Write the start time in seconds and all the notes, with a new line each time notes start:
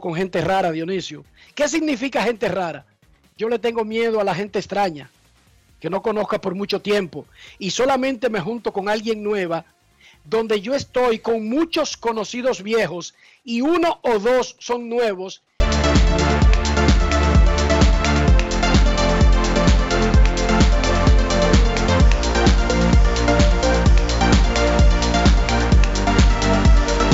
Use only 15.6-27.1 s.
Already playing: D4 F4 A4
15.60 D2 F3 A3 D4 A4 D5, closed hi-hat
15.72 open hi-hat, shaker
15.84 D2 F3 A3 D4 A4 E5, closed hi-hat, shaker
15.95 kick, snare, closed hi-hat, shaker
16.07 D2 F3 A3 D4 A4 E5, closed hi-hat
16.18 D2 F3 A3 D4 A4 F5, open hi-hat, shaker
16.30 closed hi-hat, shaker
16.42 D2 F3 A3 D4 A4 D5, kick, closed hi-hat, shaker
16.53 finger snap, closed hi-hat, shaker
16.65 open hi-hat, shaker
16.77 D2 F3 A3 D4 A4 F5, closed hi-hat, shaker
16.88 kick, snare, closed hi-hat, shaker
17.00 D2 F3 A3 D4 A4 E5, closed hi-hat, shaker
17.12 D2 F3 A3 D4 A4 E5, finger snap, open hi-hat, shaker
17.23 closed hi-hat, shaker
17.35 D2 F3 A3 D4 A4 E5, kick, closed hi-hat, shaker
17.46 D2 F3 A3 D4 A4 D5, closed hi-hat
17.58 open hi-hat, shaker
17.70 D2 F3 A3 D4 A4 E5, open hi-hat, shaker
17.81 kick, snare, closed hi-hat, shaker
17.93 D2 F3 A3 D4 A4 E5, closed hi-hat
18.05 D2 F3 A3 D4 A4 F5, finger snap, open hi-hat, shaker
18.16 closed hi-hat, shaker
18.28 F1 F3 A3 C4 A4 C5, kick, closed hi-hat, shaker
18.39 finger snap, closed hi-hat, shaker
18.51 open hi-hat, shaker
18.63 F1 F3 A3 C4 A4 F5, closed hi-hat, shaker
18.74 kick, snare, closed hi-hat, shaker
18.86 F1 F3 A3 C4 A4 D5, closed hi-hat, shaker
18.98 F1 F3 A3 C4 A4 D5, open hi-hat, shaker
19.09 closed hi-hat, shaker
19.21 F1 F3 A3 A4 D5, kick, closed hi-hat, shaker
19.32 F1 F3 A3 C4 A4 C5, closed hi-hat
19.44 open hi-hat, shaker
19.56 F1 F3 A3 C4 A4 D5, closed hi-hat, shaker
19.67 kick, snare, closed hi-hat, shaker
19.79 F1 F3 A3 C4 A4 D5, closed hi-hat
19.91 F1 F3 A3 C4 A4 F5, open hi-hat, shaker
20.02 closed hi-hat, shaker
20.14 F1 F3 A3 C4 A4 C5, kick, closed hi-hat, shaker
20.25 finger snap, closed hi-hat, shaker
20.37 open hi-hat, shaker
20.49 F1 F3 A3 C4 A4 F5, closed hi-hat, shaker
20.60 kick, snare, closed hi-hat, shaker
20.72 F1 F3 A3 C4 A4 D5, closed hi-hat, shaker
20.84 F1 F3 A3 C4 A4 D5, finger snap, open hi-hat, shaker
20.95 closed hi-hat, shaker
21.07 F1 F3 A3 C4 A4 D5, kick, snare, closed hi-hat, swell, shaker
21.19 F1 F3 A3 C4 A4 C5, closed hi-hat
21.30 F1 F3 A3 C4 A4 D5, open hi-hat, shaker
21.42 F1 F3 A3 C4 A4 D5, open hi-hat, shaker
21.53 kick, snare, closed hi-hat, shaker
21.65 F1 F3 A3 C4 A4 F5, closed hi-hat, shaker
21.77 finger snap, open hi-hat, shaker
21.88 F2 F3 A3 C4 A4 C5, closed hi-hat, shaker
22.00 A#1 A#3 D4 A#4 D5, kick, closed hi-hat, ride, shaker
22.12 finger snap, closed hi-hat, shaker
22.23 open hi-hat, shaker
22.35 A#1 F3 A#3 D4 A#4 G5, closed hi-hat, shaker
22.46 kick, snare, closed hi-hat, ride, shaker
22.58 A#1 F3 A#3 D4 A#4 F5, closed hi-hat, shaker
22.70 A#1 F3 A#3 D4 A#4 C5 F5, open hi-hat, shaker
22.81 closed hi-hat, shaker
22.93 A#1 F3 A#3 D4 A#4 F5, kick, closed hi-hat, ride, shaker
23.05 A#1 F3 A#3 D4 A#4 D5, closed hi-hat
23.16 open hi-hat, shaker
23.28 A#1 F3 A#3 D4 A#4 D5 F5, closed hi-hat, shaker
23.39 kick, snare, closed hi-hat, ride, shaker
23.51 A#1 F3 A#3 D4 A#4 F5, closed hi-hat
23.63 A#1 F3 A#3 D4 A#4 C5 G5, open hi-hat, shaker
23.74 closed hi-hat, shaker
23.86 A#1 F3 A#3 D4 A#4 D5, kick, closed hi-hat, ride, shaker
23.98 finger snap, closed hi-hat, shaker
24.09 open hi-hat, shaker
24.21 A#1 F3 A#3 D4 A#4 G5, closed hi-hat, shaker
24.32 kick, snare, closed hi-hat, ride, shaker
24.44 A#1 F3 A#3 D4 A#4 F5, closed hi-hat, shaker
24.56 A#1 F3 A#3 D4 A#4 D5 F5, finger snap, open hi-hat, shaker
24.67 closed hi-hat, shaker
24.79 A#1 F3 A#3 D4 A#4 F5, kick, closed hi-hat, ride, shaker
24.91 A#1 F3 A#3 D4 A#4 D5, closed hi-hat
25.02 open hi-hat, shaker
25.14 A#1 F3 A#3 D4 A#4 F5, open hi-hat, shaker
25.25 kick, snare, closed hi-hat, ride, shaker
25.37 A#1 F3 A#3 D4 A#4 F5, closed hi-hat
25.49 A#1 F3 A#3 D4 A#4 G5, finger snap, open hi-hat, shaker
25.60 closed hi-hat, shaker
25.72 G1 G3 A#3 D4 G4 A#4 D5, kick, closed hi-hat, ride, shaker
25.84 finger snap, closed hi-hat, shaker
25.95 open hi-hat, shaker
26.07 G1 G3 A#3 D4 A#4 F5, closed hi-hat, shaker
26.19 kick, snare, closed hi-hat, ride, shaker
26.30 G1 G3 A#3 D4 A#4 E5, closed hi-hat, shaker
26.42 G1 G3 A#3 D4 A#4 E5, open hi-hat, shaker
26.53 closed hi-hat, shaker
26.65 G1 G3 A#3 D4 A#4 E5, kick, closed hi-hat, ride, shaker
26.77 G1 G3 A#3 D4 A#4 D5, closed hi-hat
26.88 open hi-hat, shaker
27.00 G1 G3 A#3 D4 A#4 E5, closed hi-hat, shaker